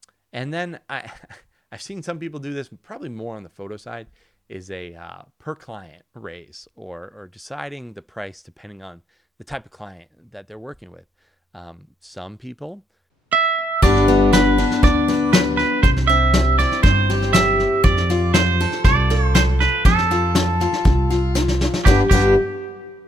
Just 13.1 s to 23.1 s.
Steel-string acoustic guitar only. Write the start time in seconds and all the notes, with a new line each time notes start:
13.82 G2 G3 B3 D4 B4
14.08 B3
14.33 G3
14.58 D4
14.83 D3
15.08 B4
15.33 G3
15.84 C3
16.09 C4
16.34 G3
16.59 E4
16.83 G2
17.10 G4
17.34 G3
17.84 F3
18.10 F4
18.34 C4
18.61 A4
18.85 C3
19.10 A4
19.35 C4
19.85 F3
20.11 F4
20.36 C4
20.61 F4
20.85 C3
21.10 F4
21.35 C4
21.86 G2 G3 B3 D4 B4
22.11 G2 G3 B3 D4 B4